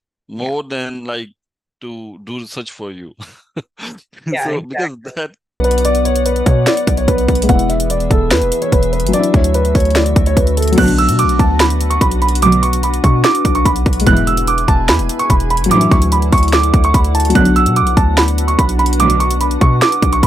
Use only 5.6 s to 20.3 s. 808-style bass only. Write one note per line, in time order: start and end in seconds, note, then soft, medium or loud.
5.60 6.42 B1 loud
6.46 6.66 B2 loud
6.87 7.07 B1 loud
7.08 7.28 B1 loud
7.28 7.48 B1 loud
7.49 8.08 E1 loud
8.11 8.33 E1 loud
8.31 8.43 E2 loud
8.41 8.51 E1 loud
8.72 9.05 E1 loud
9.03 9.13 G#1 loud
9.34 9.73 D2 loud
9.75 10.14 D2 loud
10.16 10.36 D2 loud
10.37 10.76 D2 loud
10.78 11.10 B1 loud
11.09 11.26 B2 loud
11.24 11.39 B1 loud
11.39 11.99 D2 loud
12.01 13.00 B1 loud
13.04 13.24 B2 loud
13.45 13.65 B1 loud
13.65 13.85 B1 loud
13.86 14.06 B1 loud
14.07 14.66 E1 loud
14.68 14.90 E1 loud
14.89 15.01 E2 loud
14.99 15.09 E1 loud
15.30 15.62 E1 loud
15.61 15.70 G#1 loud
15.91 16.31 D2 loud
16.33 16.72 D2 loud
16.74 16.93 D2 loud
16.94 17.34 D2 loud
17.35 17.68 B1 loud
17.66 17.83 B2 loud
17.82 17.96 B1 loud
17.97 18.56 D2 loud
18.59 19.57 B1 loud
19.61 19.81 B2 loud
20.02 20.22 B1 loud
20.23 20.26 B1 loud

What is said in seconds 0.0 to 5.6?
more than like to do research for you. Yeah, so because that